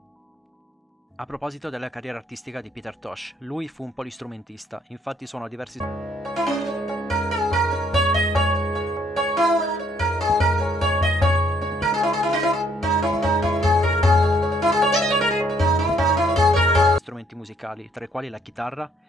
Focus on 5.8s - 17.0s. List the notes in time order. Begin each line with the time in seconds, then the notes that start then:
Already playing: C#2 G#2
5.83 tabla na
6.25 C#5, tabla na
6.36 E4
6.47 C#4, tabla na
6.67 C#5, tabla tin
6.88 C#5, tabla na
7.10 A#4, tabla tin, tabla ge
7.31 G#4
7.52 A#4, tabla na, tabla ge
7.72 C#5, tabla te
7.94 C#5, tabla na, tabla ge
8.14 D#5, tabla ge
8.35 C#5, tabla na, tabla ge
8.75 C#5, tabla na
8.97 tabla na
9.16 C#5, tabla na
9.37 E4
9.59 D#4, tabla tin
9.79 C#5
9.99 A#4, tabla tin, tabla ge
10.21 G#4, tabla na
10.30 tabla ke
10.40 A#4, tabla tin, tabla ge
10.60 C#5, tabla na
10.81 C#5, tabla na, tabla ge
11.01 D#5, tabla ge
11.22 C#5, tabla na, tabla ge
11.61 C#5, tabla te
11.72 tabla te
11.82 A#4, tabla ke
11.92 G#4, tabla te
12.02 E4, tabla na
12.13 G#4
12.23 E4
12.29 E4
12.33 D#4
12.43 E4, tabla tin
12.53 G#4
12.83 D#4 C#5, tabla tin, tabla ge
13.02 E4 C#5, tabla na
13.13 tabla ke
13.22 D#4 C#5, tabla na, tabla ge
13.42 E4 C#5, tabla ge
13.63 G#4 C#5, tabla na, tabla ge
13.83 A#4 C#5, tabla ge
14.02 C#2 G#2 G#4, tabla na, tabla ge
14.13 C#5
14.23 C#5
14.32 C#5
14.42 C#5, tabla na
14.52 C#5
14.62 E4
14.72 G#4
14.82 C#5, tabla na
14.92 E5
15.02 D#5
15.10 C#5
15.21 A#4, tabla tin
15.31 G#4
15.41 tabla na
15.50 C#5
15.59 D#4, tabla tin, tabla ge
15.79 E4, tabla na
15.89 tabla ke
15.98 D#4, tabla na, tabla ge
16.09 C#5
16.17 E4, tabla te
16.28 C#5
16.36 G#4, tabla na, tabla ge
16.53 A#4 C#5, tabla ge
16.68 C#5
16.75 G#4, tabla na, tabla ge
16.86 C#5
16.95 C#5